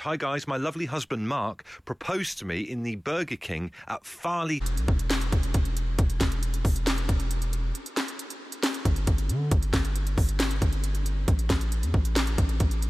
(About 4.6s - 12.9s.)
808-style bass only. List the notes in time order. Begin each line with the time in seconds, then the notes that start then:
Already playing: E1
4.77 B1
4.88 E1
5.32 E1
5.54 E1
5.99 E1
6.21 E1
6.65 E1
7.09 E1
8.85 G1
9.07 G1
9.30 D3
9.52 G1
9.73 G1
10.18 G1
10.62 G1
11.28 A1
11.50 A1
11.83 E2
11.94 A1
12.38 A1
12.60 A1